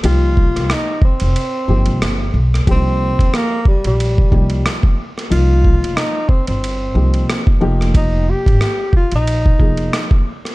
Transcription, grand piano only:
X:1
M:4/4
L:1/8
Q:"Swing 16ths" 1/4=91
K:Cm
V:1 name="Grand piano"
[F,B,EG]3 z2 [F,B,EG]2 z | [F,B,DEG]3 z2 [F,B,EG]2 z | [F,B,EF]3 z2 [F,B,EG]2 [F,B,EG]- | [F,B,EG]2 z3 [F,B,EA]2 z |]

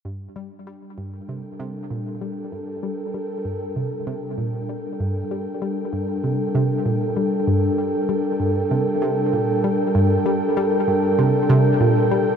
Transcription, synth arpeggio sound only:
X:1
M:4/4
L:1/8
Q:1/4=97
K:Gm
V:1 name="Synth arpeggio sound" clef=bass
G,, G, G, G,, C, C, B,, G, | G,, G, G, G,, C, C, B,, G, | G,, G, G, G,, C, C, B,, G, | G,, G, G, G,, C, C, B,, G, |
G,, G, G, G,, C, C, B,, G, |]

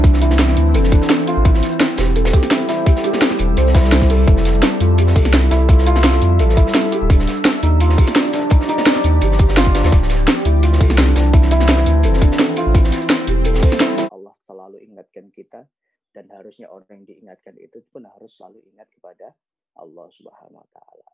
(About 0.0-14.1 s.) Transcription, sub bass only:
X:1
M:4/4
L:1/16
Q:"Swing 16ths" 1/4=170
K:Dm
V:1 name="Sub bass" clef=bass
C,,6 D,,2 F,,,3 z4 A,,,- | A,,,2 z4 E,,,4 z6 | z6 E,,,2 C,,4 C,,4 | F,,,4 z2 F,,4 C,,4 C,,2- |
C,,6 F,,2 A,,,3 z4 _E,,,- | _E,,,2 z4 _E,,4 z6 | z6 _E,,2 G,,,6- G,,, E,, | D,,,4 z2 D,,4 C,,4 C,,2- |
C,,6 D,,2 F,,,3 z4 A,,,- | A,,,2 z4 E,,,4 z6 |]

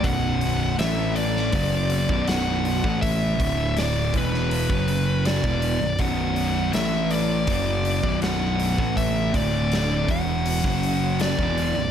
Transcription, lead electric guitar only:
X:1
M:4/4
L:1/8
Q:1/4=81
K:Bm
V:1 name="Lead electric guitar"
f2 e d3 f2 | e2 d B3 d2 | f2 e d3 f2 | e d2 f3 d2 |]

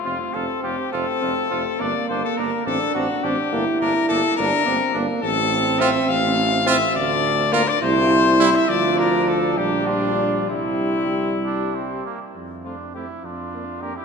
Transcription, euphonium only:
X:1
M:6/8
L:1/16
Q:3/8=69
K:F
V:1 name="Euphonium"
C12 | B,6 D6 | E6 D2 C2 B,2 | C8- C2 z2 |
D6 E6 | F6 D6 | E8- E z3 | z2 A,2 A,2 z2 B,2 B,2 |]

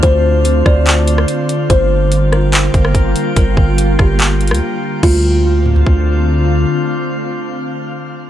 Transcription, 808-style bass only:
X:1
M:4/4
L:1/16
Q:1/4=144
K:Dm
V:1 name="808-style bass" clef=bass
D,,6 D,,6 z4 | G,,,8- G,,,2 G,,,2 G,,,2 z2 | G,,,2 G,,,4 G,,,4- G,,, D,, z4 | D,,16 |
z16 |]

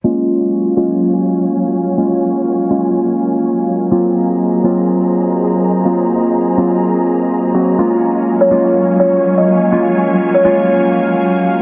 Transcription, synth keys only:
X:1
M:4/4
L:1/8
Q:"Swing 16ths" 1/4=124
K:Gblyd
V:1 name="Synth keys"
[A,B,DF]3 [A,B,DF]4- [A,B,DF] | [A,B,DF]3 [A,B,DF]4- [A,B,DF] | [G,B,CF]3 [G,B,CF]4- [G,B,CF] | [G,B,CF]3 [G,B,CF]4 [G,B,CG] |
[A,B,DF]3 [A,B,DF]4- [A,B,DF] | [A,B,DF]3 [A,B,DF]4- [A,B,DF] |]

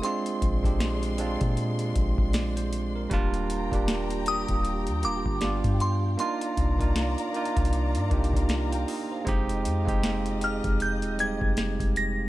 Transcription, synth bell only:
X:1
M:4/4
L:1/8
Q:"Swing 16ths" 1/4=78
K:Fdor
V:1 name="Synth bell"
c'3 z4 z | z3 e'2 d'2 c' | c'3 z4 z | z3 f' g' a'2 b' |]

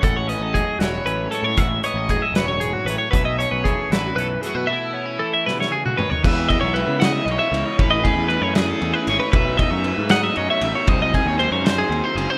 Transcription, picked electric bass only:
X:1
M:6/8
L:1/16
Q:3/8=77
K:E
V:1 name="Picked electric bass" clef=bass
A,,,3 A,,,2 z E,,,2 A,,,2 z A,, | A,,,2 z A,,,2 z E,,,4 A,,, z | B,,,3 B,,,2 z A,,,2 B,,,2 z B,, | z12 |
E,,3 B,,,2 C,3 B,,, z C,, z | A,,,3 E,,2 F,,3 E,, z G,,, z | B,,,3 F,,2 G,,3 F,, z A,,, z | ^B,,,3 D,,2 F,,3 D,, z F,,, z |]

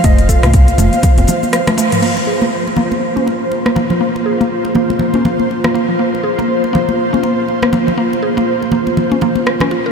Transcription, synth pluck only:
X:1
M:4/4
L:1/16
Q:"Swing 16ths" 1/4=121
K:Fphr
V:1 name="Synth pluck"
=A, z =A A, z2 A, z2 C A, z2 A, A, F, | B, z A B, z2 B, z2 D B, z2 B, B, F, | B, z A B, z2 B, z2 D B, z2 B, B, F, | B, z A B, z2 B, z2 D B, z2 B, B, F, |
B, z A B, z2 B, z2 D B, z2 D F B |]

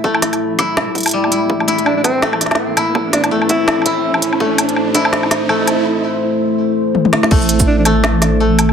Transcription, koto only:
X:1
M:4/4
L:1/8
Q:"Swing 16ths" 1/4=165
K:Am
V:1 name="Koto"
A, z2 E z2 G, E | z E z2 A, z2 E | z2 A, z2 E z2 | A, z2 E z2 A, z |
z8 | A,3 A, z2 A,2 |]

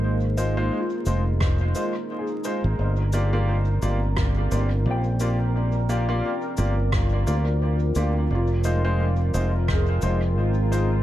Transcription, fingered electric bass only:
X:1
M:4/4
L:1/16
Q:"Swing 16ths" 1/4=87
K:Fdor
V:1 name="Fingered electric bass" clef=bass
A,,,4 z2 F,,,4 z4 z A,,, | G,,,6 G,,,4 G,,,2 B,,,4- | B,,,4 z2 G,,,4 D,,4 D,,2 | F,,,6 F,,,4 F,,,2 A,,,4 |]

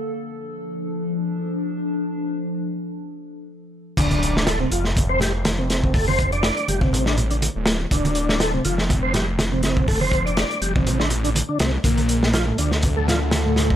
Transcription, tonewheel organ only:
X:1
M:4/4
L:1/16
Q:"Swing 16ths" 1/4=122
K:Dm
V:1 name="Tonewheel organ" clef=bass
z16 | z16 | D,4 A, C, F, z2 C G, z2 C, C,2 | A, C2 D3 G, C,2 D, z D, z4 |
D,4 A, C, F, z2 C G, z2 C, C,2 | A, C2 D3 G, C,2 D, z D, z D, C, z | B,,4 F, A,, D, z2 A, F, z2 A,, A,,2 |]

